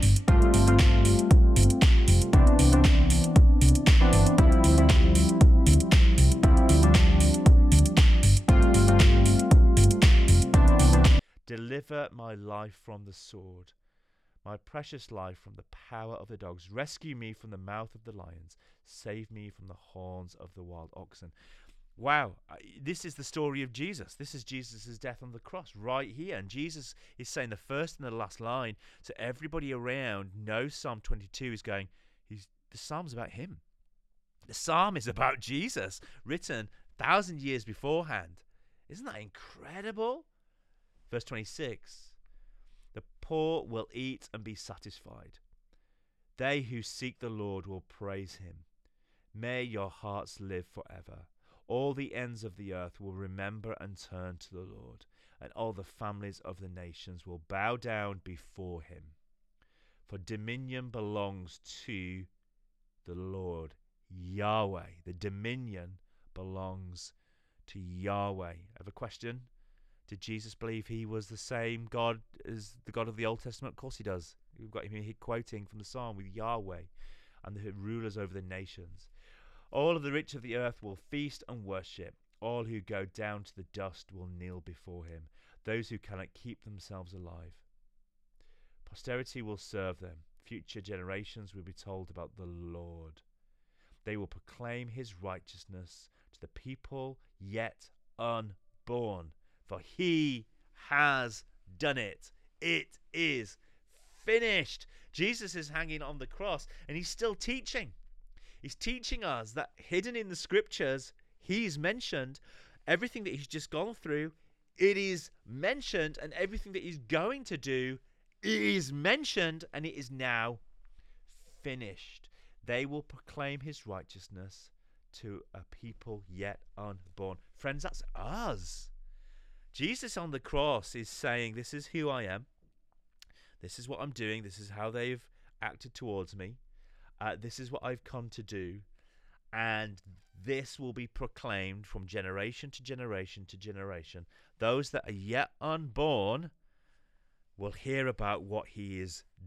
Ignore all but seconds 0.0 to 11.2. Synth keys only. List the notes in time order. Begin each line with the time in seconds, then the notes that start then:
0.28 G3 A3 C4 F4
0.67 G3 A3 C4 F4
2.33 E3 B3 C4 D4
2.72 E3 B3 C4 D4
4.00 E3 B3 C4 D4
4.38 F3 G3 C4 E4
4.77 F3 G3 C4 E4
6.43 F3 G3 C4 E4
6.82 F3 G3 C4 D4
8.48 G3 A3 C4 F4
8.87 G3 A3 C4 F4
10.53 E3 B3 C4 D4
10.92 E3 B3 C4 D4